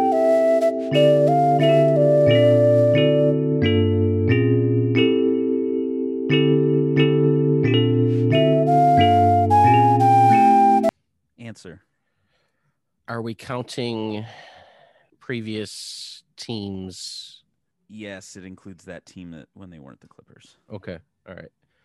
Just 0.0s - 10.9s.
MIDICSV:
0, 0, Header, 1, 3, 480
1, 0, Start_track
1, 0, Tempo, 668896
1, 676, Time_signature, 4, 2, 24, 8
1, 7815, End_track
2, 0, Start_track
2, 0, Title_t, "Ocarina"
2, 0, Program_c, 0, 79
2, 0, Note_on_c, 0, 79, 91
2, 88, Note_on_c, 0, 76, 84
2, 99, Note_off_c, 0, 79, 0
2, 434, Note_off_c, 0, 76, 0
2, 439, Note_on_c, 0, 76, 74
2, 492, Note_off_c, 0, 76, 0
2, 681, Note_on_c, 0, 74, 76
2, 917, Note_on_c, 0, 77, 73
2, 928, Note_off_c, 0, 74, 0
2, 1146, Note_off_c, 0, 77, 0
2, 1151, Note_on_c, 0, 76, 77
2, 1351, Note_off_c, 0, 76, 0
2, 1351, Note_on_c, 0, 76, 48
2, 1410, Note_on_c, 0, 74, 75
2, 1420, Note_off_c, 0, 76, 0
2, 2364, Note_off_c, 0, 74, 0
2, 5973, Note_on_c, 0, 76, 68
2, 6189, Note_off_c, 0, 76, 0
2, 6218, Note_on_c, 0, 77, 75
2, 6780, Note_off_c, 0, 77, 0
2, 6818, Note_on_c, 0, 80, 77
2, 7144, Note_off_c, 0, 80, 0
2, 7173, Note_on_c, 0, 79, 86
2, 7737, Note_off_c, 0, 79, 0
2, 7775, Note_on_c, 0, 76, 77
2, 7815, Note_off_c, 0, 76, 0
2, 7815, End_track
3, 0, Start_track
3, 0, Title_t, "Tine electric piano"
3, 0, Program_c, 1, 4
3, 0, Control_c, 1, 64, 127
3, 0, Note_on_c, 1, 60, 66
3, 0, Note_on_c, 1, 64, 57
3, 0, Note_on_c, 1, 67, 58
3, 0, Note_on_c, 1, 69, 75
3, 476, Note_off_c, 1, 60, 0
3, 481, Note_off_c, 1, 64, 0
3, 484, Note_off_c, 1, 67, 0
3, 513, Note_off_c, 1, 69, 0
3, 656, Note_on_c, 1, 50, 63
3, 666, Note_on_c, 1, 60, 56
3, 671, Note_on_c, 1, 64, 57
3, 678, Note_on_c, 1, 67, 61
3, 685, Note_on_c, 1, 69, 67
3, 687, Control_c, 1, 64, 0
3, 830, Control_c, 1, 64, 127
3, 1044, Note_off_c, 1, 50, 0
3, 1048, Note_off_c, 1, 60, 0
3, 1051, Note_off_c, 1, 64, 0
3, 1055, Note_off_c, 1, 67, 0
3, 1058, Note_off_c, 1, 69, 0
3, 1140, Note_on_c, 1, 50, 61
3, 1146, Note_on_c, 1, 60, 56
3, 1153, Note_on_c, 1, 64, 57
3, 1160, Note_on_c, 1, 66, 43
3, 1171, Note_on_c, 1, 69, 63
3, 1205, Note_off_c, 1, 66, 0
3, 1212, Note_on_c, 1, 67, 54
3, 1625, Note_off_c, 1, 60, 0
3, 1625, Note_on_c, 1, 46, 70
3, 1629, Note_off_c, 1, 50, 0
3, 1633, Note_on_c, 1, 60, 59
3, 1635, Note_off_c, 1, 64, 0
3, 1639, Note_on_c, 1, 61, 46
3, 1644, Note_off_c, 1, 69, 0
3, 1645, Control_c, 1, 64, 0
3, 1647, Note_on_c, 1, 65, 63
3, 1656, Note_on_c, 1, 69, 71
3, 1665, Note_off_c, 1, 67, 0
3, 1685, Note_off_c, 1, 61, 0
3, 1687, Note_on_c, 1, 62, 62
3, 1790, Control_c, 1, 64, 127
3, 2015, Note_off_c, 1, 46, 0
3, 2019, Note_off_c, 1, 60, 0
3, 2026, Note_off_c, 1, 65, 0
3, 2031, Note_off_c, 1, 69, 0
3, 2046, Note_off_c, 1, 62, 0
3, 2107, Note_on_c, 1, 50, 73
3, 2115, Note_on_c, 1, 60, 70
3, 2119, Note_on_c, 1, 64, 70
3, 2128, Control_c, 1, 64, 0
3, 2128, Note_on_c, 1, 66, 69
3, 2137, Note_on_c, 1, 69, 82
3, 2232, Control_c, 1, 64, 127
3, 2496, Note_off_c, 1, 50, 0
3, 2501, Note_off_c, 1, 60, 0
3, 2502, Note_off_c, 1, 64, 0
3, 2507, Note_off_c, 1, 66, 0
3, 2511, Note_off_c, 1, 69, 0
3, 2597, Note_on_c, 1, 43, 76
3, 2598, Note_on_c, 1, 58, 72
3, 2606, Note_on_c, 1, 62, 72
3, 2607, Control_c, 1, 64, 0
3, 2615, Note_on_c, 1, 65, 70
3, 2624, Note_on_c, 1, 69, 79
3, 2747, Control_c, 1, 64, 127
3, 2975, Note_off_c, 1, 43, 0
3, 2975, Note_off_c, 1, 58, 0
3, 2980, Note_off_c, 1, 62, 0
3, 2984, Note_off_c, 1, 65, 0
3, 2988, Note_off_c, 1, 69, 0
3, 3072, Note_on_c, 1, 46, 71
3, 3081, Note_on_c, 1, 60, 67
3, 3086, Note_on_c, 1, 61, 68
3, 3087, Control_c, 1, 64, 0
3, 3093, Note_on_c, 1, 65, 67
3, 3099, Note_on_c, 1, 68, 77
3, 3195, Control_c, 1, 64, 127
3, 3543, Note_off_c, 1, 60, 0
3, 3552, Note_on_c, 1, 60, 81
3, 3555, Note_off_c, 1, 46, 0
3, 3560, Note_on_c, 1, 64, 74
3, 3562, Note_off_c, 1, 61, 0
3, 3566, Note_off_c, 1, 65, 0
3, 3567, Control_c, 1, 64, 0
3, 3569, Note_off_c, 1, 68, 0
3, 3569, Note_on_c, 1, 67, 76
3, 3577, Note_on_c, 1, 69, 81
3, 3700, Control_c, 1, 64, 127
3, 4323, Note_off_c, 1, 60, 0
3, 4327, Note_off_c, 1, 64, 0
3, 4332, Note_off_c, 1, 67, 0
3, 4336, Note_off_c, 1, 69, 0
3, 4518, Note_on_c, 1, 50, 74
3, 4522, Note_on_c, 1, 60, 67
3, 4527, Control_c, 1, 64, 0
3, 4532, Note_on_c, 1, 64, 72
3, 4537, Note_on_c, 1, 67, 69
3, 4545, Note_on_c, 1, 69, 80
3, 4651, Control_c, 1, 64, 127
3, 4896, Note_off_c, 1, 50, 0
3, 4898, Note_off_c, 1, 60, 0
3, 4903, Note_off_c, 1, 64, 0
3, 4905, Note_off_c, 1, 67, 0
3, 4909, Note_off_c, 1, 69, 0
3, 4997, Note_on_c, 1, 50, 76
3, 5003, Note_on_c, 1, 60, 70
3, 5006, Note_on_c, 1, 64, 67
3, 5017, Note_on_c, 1, 67, 67
3, 5022, Note_on_c, 1, 69, 85
3, 5477, Note_off_c, 1, 60, 0
3, 5478, Note_off_c, 1, 50, 0
3, 5478, Note_on_c, 1, 46, 75
3, 5483, Note_off_c, 1, 64, 0
3, 5486, Note_on_c, 1, 60, 68
3, 5487, Control_c, 1, 64, 0
3, 5488, Note_off_c, 1, 67, 0
3, 5491, Note_off_c, 1, 69, 0
3, 5491, Note_on_c, 1, 62, 71
3, 5496, Note_on_c, 1, 65, 77
3, 5508, Note_on_c, 1, 67, 71
3, 5540, Note_off_c, 1, 67, 0
3, 5552, Note_on_c, 1, 69, 89
3, 5635, Control_c, 1, 64, 127
3, 5863, Note_off_c, 1, 46, 0
3, 5866, Note_off_c, 1, 60, 0
3, 5869, Note_off_c, 1, 62, 0
3, 5872, Note_off_c, 1, 65, 0
3, 5900, Note_off_c, 1, 69, 0
3, 5958, Note_on_c, 1, 50, 65
3, 5968, Control_c, 1, 64, 0
3, 5968, Note_on_c, 1, 60, 56
3, 5972, Note_on_c, 1, 64, 60
3, 5980, Note_on_c, 1, 66, 57
3, 5990, Note_on_c, 1, 69, 70
3, 6093, Control_c, 1, 64, 127
3, 6343, Note_off_c, 1, 50, 0
3, 6347, Note_off_c, 1, 60, 0
3, 6350, Note_off_c, 1, 64, 0
3, 6354, Note_off_c, 1, 66, 0
3, 6358, Note_off_c, 1, 69, 0
3, 6438, Note_on_c, 1, 43, 65
3, 6441, Note_on_c, 1, 58, 54
3, 6447, Control_c, 1, 64, 0
3, 6449, Note_on_c, 1, 62, 61
3, 6459, Note_on_c, 1, 65, 57
3, 6465, Note_on_c, 1, 69, 72
3, 6577, Control_c, 1, 64, 127
3, 6816, Note_off_c, 1, 43, 0
3, 6817, Note_off_c, 1, 58, 0
3, 6821, Note_off_c, 1, 62, 0
3, 6826, Note_off_c, 1, 65, 0
3, 6829, Note_off_c, 1, 69, 0
3, 6917, Note_on_c, 1, 46, 60
3, 6921, Note_on_c, 1, 60, 60
3, 6929, Control_c, 1, 64, 0
3, 6929, Note_on_c, 1, 61, 57
3, 6938, Note_on_c, 1, 65, 56
3, 6939, Note_on_c, 1, 67, 52
3, 6976, Note_off_c, 1, 67, 0
3, 6988, Note_on_c, 1, 68, 64
3, 7074, Control_c, 1, 64, 127
3, 7391, Note_on_c, 1, 57, 66
3, 7394, Note_off_c, 1, 60, 0
3, 7398, Note_off_c, 1, 46, 0
3, 7402, Note_on_c, 1, 60, 62
3, 7404, Note_off_c, 1, 61, 0
3, 7408, Note_off_c, 1, 65, 0
3, 7408, Control_c, 1, 64, 0
3, 7412, Note_on_c, 1, 64, 63
3, 7423, Note_on_c, 1, 67, 69
3, 7433, Note_off_c, 1, 68, 0
3, 7533, Control_c, 1, 64, 127
3, 7815, Note_off_c, 1, 57, 0
3, 7815, Note_off_c, 1, 60, 0
3, 7815, Note_off_c, 1, 64, 0
3, 7815, Note_off_c, 1, 67, 0
3, 7815, End_track
0, 0, End_of_file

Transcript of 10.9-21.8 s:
Answer. Are we counting previous teams? Yes, it includes that team that when they weren't the Clippers. Okay, all right.